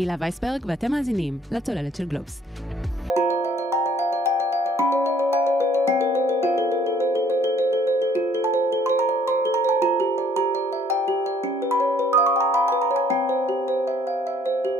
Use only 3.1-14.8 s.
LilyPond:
\new Staff \with { instrumentName = "Music box" } { \time 3/4 \key f \major \tempo 4 = 108 << { bes''4 bes''4 g''4 | ces'''4 aes''4 g''4 | f''2 r4 | r8 a''8. c'''16 bes''8 c'''8 bes''16 a''16 |
bes''4 bes''4 g''4 | r8 ces'''8. ees'''16 des'''16 bes''16 ces'''16 aes''16 bes''16 aes''16 | g''2 r4 | } \\ { f'16 d''16 e''16 d''16 g''16 d''16 f''16 d''8 d''16 f''16 d''16 | des'16 des''16 ees''16 des''16 f''16 des''16 ces''16 des''16 c'16 bes'16 c''16 bes'16 | f'16 a'16 bes'16 a'16 c''16 a'16 c''16 a'16 c''16 a'16 c''16 a'16 | \tuplet 3/2 { f'8 a'8 c''8 a'8 c''8 d''8 c''8 a'8 c''8 } |
\tuplet 3/2 { f'8 g'8 d''8 g'8 d''8 e''8 d''8 g'8 d''8 } | \tuplet 3/2 { des'8 ces''8 des''8 ces''8 f''8 g''8 f''8 ces''8 des''8 } | \tuplet 3/2 { c'8 c''8 g'8 c''8 e''8 f''8 e''8 c''8 g'8 } | } >> }